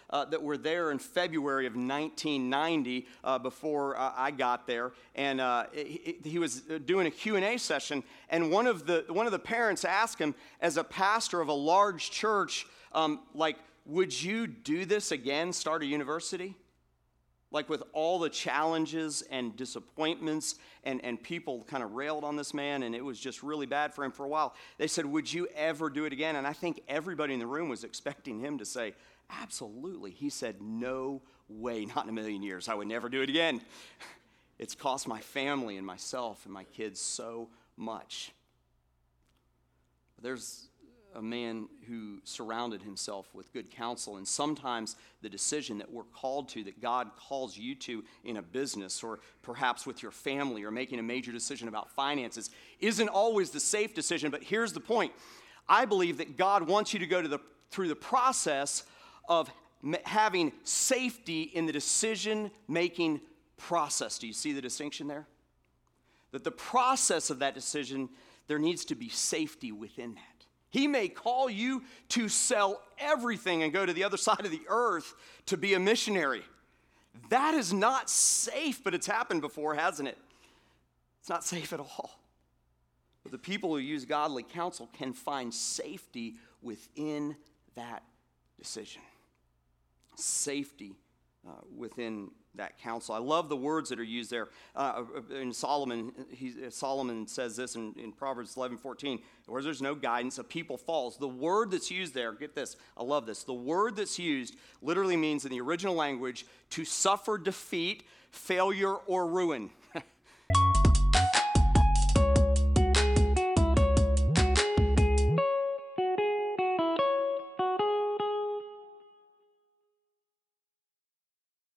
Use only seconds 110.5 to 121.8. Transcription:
<<
  \new Staff \with { instrumentName = "Clean electric guitar" } { \time 4/4 \key cis \minor \tempo 4 = 149 cis'''4 r8 fis''8 gis''4 gis''4 | cis''4 r8 fis'8 gis'4 fis'8 e'8 | cis''4 r8 fis'8 gis'4 gis'4 | cis''4 r8 fis'8 gis'4 fis'8 e'8 |
cis''4 r8 fis'8 gis'4 gis'4 | r1 | r1 | }
  \new Staff \with { instrumentName = "808-style bass" } { \clef bass \time 4/4 \key cis \minor fis,8 fis,,16 fis,,8. fis,16 r8. fis,,8 fis,,4 | cis,8 cis,4 cis,8. bis,,16 cis,8 r8 cis,8 | cis,8 cis,8. e16 cis,8 r8 cis,8 cis,8. e16 | r1 |
r1 | r1 | r1 | }
  \new DrumStaff \with { instrumentName = "Drums" } \drummode { \time 4/4 hh8 hh16 <hh bd>16 hh8 <hc hho>8 <hc hh>8 <hh bd>8 \tuplet 3/2 { <hh bd>16 r16 r16 <hh hho>16 hh16 hh16 } | <hh bd>8 <hh bd>8 hh8 <hh bd>8 <hc hh>8 <hh bd>8 hh8 <hh bd>8 | <hh bd>8 <hh bd>8 hh8 <hc hh bd>8 <hc hh>8 bd8 <hh bd>8 hh8 | r4 r4 r4 r4 |
r4 r4 r4 r4 | r4 r4 r4 r4 | r4 r4 r4 r4 | }
>>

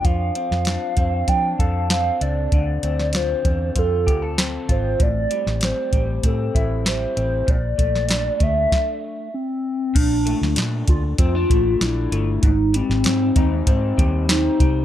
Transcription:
<<
  \new Staff \with { instrumentName = "Soft synth lead" } { \time 4/4 \key bes \lydian \tempo 4 = 97 f''8 f''4. g''8 f''8 f''8 d''8 | d''4 c''4 a'4 r8 c''8 | d''4 c''4 a'4 c''4 | d''4. e''4. c'4 |
d'4 r8 f'8 f'4 e'4 | ees'8 c'2 r8 ees'4 | }
  \new Staff \with { instrumentName = "Clean electric guitar" } { \time 4/4 \key bes \lydian f8 c'8 d'8 c'8 d'8 a'8 c'8 d'8 | d8 c'8 f'8 c'8 f'8 g'16 a'16 c'8 f'8 | a,8 g8 c'8 g8 c'8 e'8 g8 c'8 | bes,8 a8 d'8 a8 r2 |
bes,8 a8 d'4 c'16 d'16 a8 d'8 a8 | aes,8 g8 c'8 ees'8 c'8 g8 c'8 g8 | }
  \new Staff \with { instrumentName = "Fingered electric bass" } { \clef bass \time 4/4 \key bes \lydian f,8 r16 f,8 r16 f,8 f8 f,4 des,8 | d,8 d,4 e,8 f,8 d,4 aes,,8 | a,,8 r16 a,,8 r16 a,,8 a,8 a,,4 a,,8 | bes,,8 bes,,4 d,8 r2 |
bes,,8. d,16 bes,8 d,8 f,8 a,,8 bes,,8 g,,8 | aes,,8. aes,,16 aes,8 ees,8 aes,8 ees,4 c,8 | }
  \new DrumStaff \with { instrumentName = "Drums" } \drummode { \time 4/4 <hh bd>8 hh16 sn16 <hh sn>8 <hh bd>8 <hh bd>8 <hh bd>8 <hh sn>8 hh8 | <hh bd>8 hh16 sn16 <hh sn>8 <hh bd>8 <hh bd>8 <hh bd>8 <hh sn>8 <hh bd>8 | <hh bd>8 hh16 sn16 <hh sn>8 <hh bd>8 <hh bd>8 <hh bd>8 <hh sn>8 hh8 | <hh bd>8 <hh bd>16 sn16 <hh sn>8 <hh bd>8 <bd sn>4 r4 |
<cymc hh bd>8 hh16 sn16 <hh sn>8 <hh bd>8 <hh bd>8 <hh bd>8 <hh sn>8 hh8 | <hh bd>8 hh16 sn16 <hh sn>8 <hh bd>8 <hh bd>8 <hh bd>8 <hh sn>8 <hh bd>8 | }
>>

